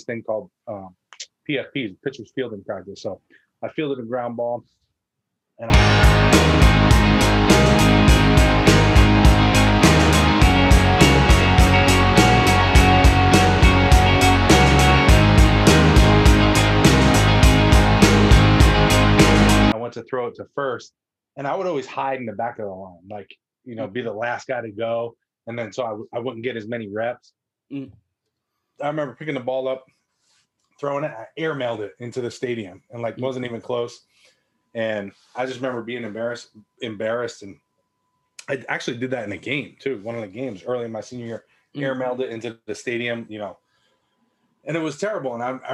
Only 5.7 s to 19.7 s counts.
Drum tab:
CC |x---------------|----------------|----------------|----------------|
HH |--x-x-x-x-x-x-x-|x-x-x-x-x-x-x-x-|x-x-x-x-x-x-x-x-|x-x-x-x-x-x-x-x-|
SD |----o-------oo--|----o-------oo--|----o-o-----o---|----o-------oo--|
BD |o-o---o-o-------|o-o---o-o-------|o-o---o-o-------|o-o---o-o-------|

CC |----------------|----------------|
HH |x-x-x-x-x-x-x-x-|x-x-x-x-x-x-x-x-|
SD |----o-o-----oo--|----o-------oo--|
BD |o-o---o-o-------|o-o---o-o-------|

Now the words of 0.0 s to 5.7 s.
thing called um, PFPs, pitchers fielding practice. So I fielded a ground ball, and